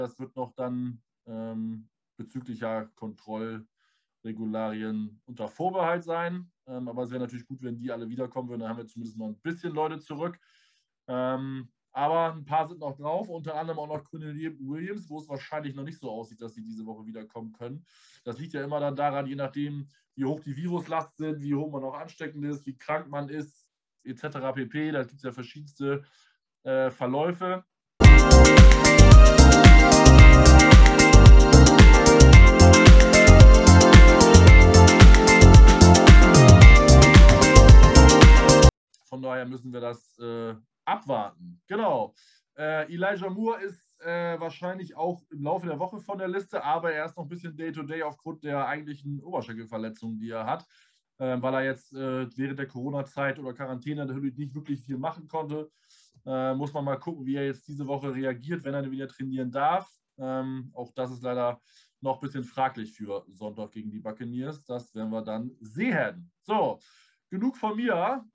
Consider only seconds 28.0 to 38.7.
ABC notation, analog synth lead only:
X:1
M:4/4
L:1/8
Q:1/4=112
K:Cdor
V:1 name="Analog synth lead"
c3 d e f2 e- | e G4 z A B | c3 e c3 B | A A A4 f e |
d3 c A B B c |]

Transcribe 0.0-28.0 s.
Das wird noch dann ähm, bezüglicher Kontrollregularien unter Vorbehalt sein. Ähm, aber es wäre natürlich gut, wenn die alle wiederkommen würden. Dann haben wir zumindest noch ein bisschen Leute zurück. Ähm, aber ein paar sind noch drauf, unter anderem auch noch Quinn Williams, wo es wahrscheinlich noch nicht so aussieht, dass sie diese Woche wiederkommen können. Das liegt ja immer dann daran, je nachdem, wie hoch die Viruslast sind, wie hoch man auch ansteckend ist, wie krank man ist, etc. pp. Da gibt es ja verschiedenste äh, Verläufe.